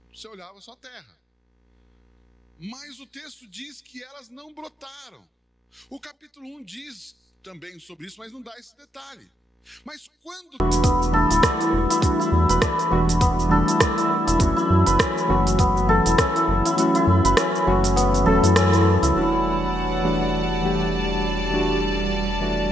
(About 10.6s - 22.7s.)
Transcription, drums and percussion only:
10.72 open hi-hat, shaker
10.84 kick, open hi-hat, shaker
11.02 shaker
11.31 open hi-hat, shaker
11.43 kick, cross-stick, open hi-hat, shaker
11.61 open hi-hat, shaker
11.90 open hi-hat, shaker
12.02 kick, open hi-hat, shaker
12.21 shaker
12.49 open hi-hat, shaker
12.62 kick, cross-stick, open hi-hat, shaker
12.79 open hi-hat, shaker
13.09 open hi-hat, shaker
13.21 kick, open hi-hat, shaker
13.39 shaker
13.68 open hi-hat, shaker
13.80 kick, cross-stick, open hi-hat, shaker
13.98 open hi-hat, shaker
14.28 open hi-hat, shaker
14.40 kick, open hi-hat, shaker
14.58 shaker
14.87 open hi-hat, shaker
14.99 kick, cross-stick, open hi-hat, shaker
15.18 shaker
15.47 open hi-hat, shaker
15.59 kick, open hi-hat, shaker
15.77 shaker
16.06 open hi-hat, shaker
16.18 kick, cross-stick, open hi-hat, shaker
16.36 open hi-hat, shaker
16.66 open hi-hat, shaker
16.78 open hi-hat, shaker
16.95 open hi-hat, shaker
17.25 open hi-hat, shaker
17.37 cross-stick, open hi-hat, shaker
17.55 shaker
17.84 open hi-hat, shaker
17.97 open hi-hat, shaker
18.14 open hi-hat, shaker
18.44 open hi-hat, shaker
18.56 cross-stick, open hi-hat, shaker
18.73 open hi-hat, shaker
19.03 open hi-hat, shaker

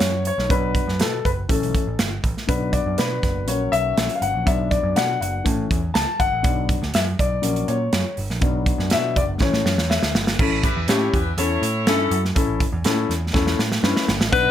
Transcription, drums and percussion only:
0.00 snare, closed hi-hat
0.25 closed hi-hat
0.39 snare
0.50 kick, closed hi-hat
0.75 kick, closed hi-hat
0.89 snare
1.00 snare, closed hi-hat
1.25 kick, closed hi-hat
1.49 kick, closed hi-hat
1.63 closed hi-hat
1.75 kick, closed hi-hat
1.99 snare, closed hi-hat
2.24 kick, closed hi-hat
2.37 snare
2.49 kick, closed hi-hat
2.73 kick, closed hi-hat
2.98 snare, closed hi-hat
3.23 kick, snare, closed hi-hat
3.48 closed hi-hat
3.73 closed hi-hat
3.98 snare, closed hi-hat
4.09 closed hi-hat
4.22 closed hi-hat
4.47 kick, closed hi-hat
4.71 kick, closed hi-hat
4.96 snare, closed hi-hat
5.22 closed hi-hat
5.46 kick, closed hi-hat
5.71 kick, closed hi-hat
5.95 snare, closed hi-hat
6.20 kick, closed hi-hat
6.44 kick, closed hi-hat
6.69 kick, closed hi-hat
6.83 snare
6.94 snare, closed hi-hat
7.19 kick, closed hi-hat
7.43 closed hi-hat
7.56 closed hi-hat
7.68 closed hi-hat
7.93 snare, closed hi-hat
8.17 open hi-hat
8.30 snare
8.42 kick, closed hi-hat
8.66 kick, closed hi-hat
8.80 snare
8.90 snare, closed hi-hat
9.16 kick, closed hi-hat
9.40 kick, snare
9.54 snare
9.66 snare
9.78 snare
9.91 snare
10.03 snare
10.15 snare
10.27 snare
10.39 kick, crash
10.64 kick, closed hi-hat
10.88 snare, closed hi-hat
11.14 kick, closed hi-hat
11.38 closed hi-hat
11.63 closed hi-hat
11.87 snare, closed hi-hat
12.11 closed hi-hat
12.25 snare
12.36 kick, closed hi-hat
12.60 kick, closed hi-hat
12.84 snare, closed hi-hat
13.10 snare, closed hi-hat
13.34 kick, snare
13.47 snare
13.59 snare
13.72 snare
13.84 snare
13.97 snare
14.08 snare
14.21 snare
14.33 kick, closed hi-hat

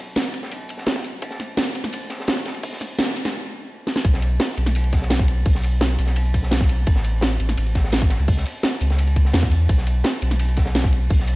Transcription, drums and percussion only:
0.16 snare, closed hi-hat, ride
0.34 closed hi-hat, ride
0.43 snare, closed hi-hat
0.52 closed hi-hat, ride
0.69 closed hi-hat, ride
0.78 snare
0.86 snare, closed hi-hat, ride
0.96 kick, snare
1.04 closed hi-hat, ride
1.22 kick, closed hi-hat, ride
1.31 snare, closed hi-hat
1.40 snare, closed hi-hat, ride
1.57 snare, closed hi-hat, ride
1.67 ride
1.75 closed hi-hat, ride
1.84 snare, closed hi-hat
1.93 closed hi-hat, ride
2.10 snare, closed hi-hat, ride
2.20 snare
2.27 snare, closed hi-hat, ride
2.37 kick, snare
2.45 snare, closed hi-hat, ride
2.54 ride
2.63 kick, closed hi-hat, open hi-hat
2.72 snare, closed hi-hat
2.81 kick, snare, closed hi-hat, ride
2.99 snare, closed hi-hat, ride
3.16 open hi-hat, ride
3.25 snare, closed hi-hat
3.87 snare
3.96 snare
4.05 kick, closed hi-hat, ride
4.14 snare
4.22 closed hi-hat, ride
4.40 snare, closed hi-hat, ride
4.49 ride
4.57 closed hi-hat, ride
4.66 snare, closed hi-hat
4.75 closed hi-hat, ride
4.84 closed hi-hat
4.93 kick, snare, closed hi-hat, ride
5.02 snare
5.10 snare, closed hi-hat, ride
5.19 kick, snare
5.28 closed hi-hat
5.46 kick, closed hi-hat, open hi-hat
5.55 snare
5.63 closed hi-hat, ride
5.81 snare, closed hi-hat, ride
5.98 open hi-hat, ride
6.07 snare, closed hi-hat
6.16 closed hi-hat, ride
6.25 closed hi-hat
6.34 kick, closed hi-hat, ride
6.43 snare
6.51 snare, closed hi-hat, ride
6.61 kick, snare
6.69 closed hi-hat, ride
6.87 kick, closed hi-hat, ride
6.96 snare
7.04 closed hi-hat, ride
7.21 snare, closed hi-hat, ride
7.30 ride
7.40 closed hi-hat, ride
7.49 snare, closed hi-hat
7.58 closed hi-hat, ride
7.67 closed hi-hat
7.75 kick, snare, closed hi-hat, ride
7.84 snare
7.92 snare, closed hi-hat, ride
8.01 kick, snare
8.10 snare, closed hi-hat, ride
8.19 ride
8.28 kick, closed hi-hat, open hi-hat
8.37 snare
8.46 closed hi-hat, ride
8.63 snare, closed hi-hat, ride
8.81 open hi-hat, ride
8.90 snare, closed hi-hat
8.99 closed hi-hat, ride
9.08 closed hi-hat
9.16 kick, closed hi-hat, ride
9.25 snare
9.33 snare, closed hi-hat, ride
9.42 kick, snare
9.52 closed hi-hat, ride
9.69 kick, closed hi-hat, ride
9.78 snare
9.86 closed hi-hat, ride
10.04 snare, closed hi-hat, ride
10.13 ride
10.22 closed hi-hat, ride
10.31 snare, closed hi-hat
10.39 closed hi-hat, ride
10.49 closed hi-hat
10.57 kick, snare, closed hi-hat, ride
10.66 snare
10.75 snare, closed hi-hat, ride
10.84 kick, snare
10.93 closed hi-hat
11.10 kick, closed hi-hat, open hi-hat
11.19 snare
11.27 closed hi-hat, ride

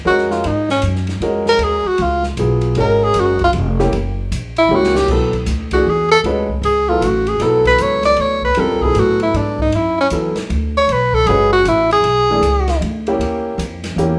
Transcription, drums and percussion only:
0.18 snare
0.31 snare
0.44 ride
0.69 snare
0.82 hi-hat pedal, ride
0.95 snare
1.07 snare, ride
1.22 ride
1.46 snare
1.59 ride
1.98 ride
2.23 snare
2.37 hi-hat pedal, ride
2.61 ride
2.75 ride
3.14 hi-hat pedal, ride
3.39 kick, ride
3.53 ride
3.79 snare
3.93 ride
4.32 hi-hat pedal, ride
4.56 ride
4.83 snare
4.95 snare
5.08 kick, crash
5.33 kick, ride
5.46 snare, hi-hat pedal, ride
5.71 kick, ride
6.24 ride
6.49 kick
6.63 ride
7.02 hi-hat pedal, ride
7.27 ride
7.40 snare, ride
7.65 kick, ride
7.78 hi-hat pedal, ride
8.03 snare, ride
8.16 ride
8.42 kick
8.55 ride
8.81 kick
8.95 hi-hat pedal, ride
9.20 ride
9.34 ride
9.59 kick
9.72 ride
10.10 hi-hat pedal, ride
10.36 snare, ride
10.50 ride
10.89 ride
11.13 kick
11.27 ride
11.65 hi-hat pedal, ride
11.91 ride
12.04 ride
12.43 hi-hat pedal, ride
12.68 snare, ride
12.82 ride
13.07 ride
13.21 ride
13.59 hi-hat pedal, ride
13.84 snare, ride
13.98 hi-hat pedal

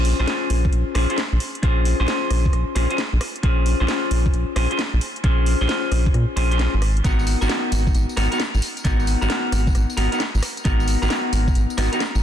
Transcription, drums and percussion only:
0.05 open hi-hat
0.28 snare, closed hi-hat
0.50 open hi-hat
0.65 kick
0.73 closed hi-hat
0.95 cross-stick, open hi-hat
1.10 closed hi-hat
1.18 snare, closed hi-hat
1.40 open hi-hat
1.55 closed hi-hat
1.63 kick, closed hi-hat
1.85 open hi-hat
2.08 snare, closed hi-hat
2.31 cross-stick, open hi-hat
2.46 kick
2.53 cross-stick, closed hi-hat
2.76 open hi-hat
2.90 closed hi-hat
2.98 snare, closed hi-hat
3.21 cross-stick, open hi-hat
3.36 closed hi-hat
3.43 kick, closed hi-hat
3.66 open hi-hat
3.88 snare, closed hi-hat
4.11 open hi-hat
4.26 kick
4.34 closed hi-hat
4.56 cross-stick, open hi-hat
4.71 closed hi-hat
4.79 snare, closed hi-hat
5.01 open hi-hat
5.16 closed hi-hat
5.24 kick, closed hi-hat
5.46 open hi-hat
5.69 snare, closed hi-hat
5.92 cross-stick, open hi-hat
6.06 kick
6.14 cross-stick, closed hi-hat
6.37 open hi-hat
6.52 closed hi-hat
6.59 snare, closed hi-hat
6.82 cross-stick, open hi-hat
6.97 closed hi-hat
7.04 kick, closed hi-hat, tambourine
7.19 tambourine
7.27 open hi-hat, tambourine
7.42 tambourine
7.49 snare, closed hi-hat, tambourine
7.72 open hi-hat, tambourine
7.87 kick, tambourine
7.95 closed hi-hat, tambourine
8.09 tambourine
8.17 cross-stick, open hi-hat, tambourine
8.32 closed hi-hat, tambourine
8.40 snare, closed hi-hat, tambourine
8.54 tambourine
8.62 open hi-hat, tambourine
8.77 closed hi-hat, tambourine
8.85 kick, closed hi-hat, tambourine
8.99 tambourine
9.07 open hi-hat, tambourine
9.22 tambourine
9.30 snare, closed hi-hat, tambourine
9.52 cross-stick, open hi-hat, tambourine
9.67 kick, tambourine
9.75 cross-stick, closed hi-hat, tambourine
9.90 tambourine
9.97 open hi-hat, tambourine
10.12 closed hi-hat, tambourine
10.20 snare, closed hi-hat, tambourine
10.35 tambourine
10.43 cross-stick, open hi-hat, tambourine
10.57 closed hi-hat, tambourine
10.65 kick, closed hi-hat, tambourine
10.80 tambourine
10.88 open hi-hat, tambourine
11.02 tambourine
11.10 snare, closed hi-hat, tambourine
11.33 open hi-hat, tambourine
11.48 kick, tambourine
11.55 closed hi-hat, tambourine
11.70 tambourine
11.78 cross-stick, open hi-hat, tambourine
11.93 closed hi-hat, tambourine
12.00 snare, closed hi-hat, tambourine
12.15 tambourine

